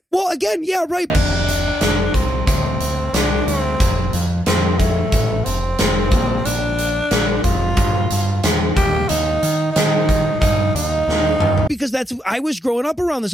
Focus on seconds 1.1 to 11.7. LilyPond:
<<
  \new Staff \with { instrumentName = "Tenor saxophone" } { \time 4/4 \key f \major \tempo 4 = 91 d'4. c'8 c'4 d'8 c'8~ | c'8 r8 c'8 a4 c'4. | d'4. f'4. r8 g'8 | ees'4 ees'4 ees'8 ees'4. | }
  \new Staff \with { instrumentName = "Picked electric bass" } { \clef bass \time 4/4 \key f \major f,,4 f,,8 c,8 d,8 d,8 c,8 d,8 | f,,8 f,8 f,4 a,,8 f,,8 f,,8 bes,,8 | bes,,4 bes,,8 f,,8 g,8 g,8 e,8 ees,8 | ees,8 ees8 ees4 g,8 ees,8 ees,8 g,8 | }
  \new DrumStaff \with { instrumentName = "Drums" } \drummode { \time 4/4 <cymc bd>8 hh8 <hh sn>8 <hh bd>8 <hh bd>8 hh8 <hh sn>8 hh8 | <hh bd>8 hh8 <hh sn>8 <hh bd>8 <hh bd>8 hh8 <hh sn>8 <hh bd>8 | hh8 hh8 <hh sn>8 <hh bd>8 <hh bd>8 hh8 <hh sn>8 <hh bd>8 | hh8 hh8 <hh sn>8 <hh bd>8 <hh bd>8 hh8 sn8 toml16 tomfh16 | }
>>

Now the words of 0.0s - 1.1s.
Well, again, yeah, right.